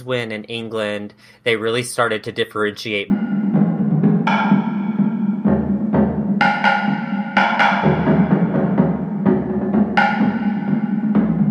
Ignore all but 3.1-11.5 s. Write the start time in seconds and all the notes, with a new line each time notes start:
3.32 taiko high
3.43 taiko high
3.54 taiko mid, taiko high
3.78 taiko mid, taiko high
3.91 taiko mid, taiko high
4.03 taiko mid, taiko high
4.27 taiko rim, taiko high
4.38 taiko high
4.51 taiko high
4.74 taiko high
4.86 taiko high
4.99 taiko high
5.22 taiko high
5.33 taiko high
5.45 taiko low-mid, taiko high
5.69 taiko high
5.81 taiko high
5.93 taiko low-mid, taiko high
6.17 taiko high
6.29 taiko high
6.41 taiko rim, taiko high
6.64 taiko rim, taiko high
6.76 taiko high
6.88 taiko high
7.12 taiko high
7.36 taiko rim, taiko high
7.59 taiko rim, taiko high
7.71 taiko high
7.83 taiko low-mid, taiko mid, taiko high
8.07 taiko low-mid, taiko mid, taiko high
8.19 taiko high
8.31 taiko low-mid, taiko mid, taiko high
8.54 taiko low-mid, taiko mid, taiko high
8.68 taiko high
8.78 taiko low-mid, taiko mid, taiko high
9.02 taiko high
9.14 taiko high
9.26 taiko, taiko low-mid, taiko high
9.50 taiko low-mid, taiko high
9.61 taiko low-mid, taiko high
9.73 taiko low-mid, taiko high
9.97 taiko rim, taiko high
10.09 taiko high
10.20 taiko, taiko high
10.45 taiko high
10.56 taiko high
10.68 taiko high
10.91 taiko high
11.03 taiko high
11.15 taiko, taiko mid, taiko high
11.39 taiko mid, taiko high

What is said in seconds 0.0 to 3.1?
when in England they really started to differentiate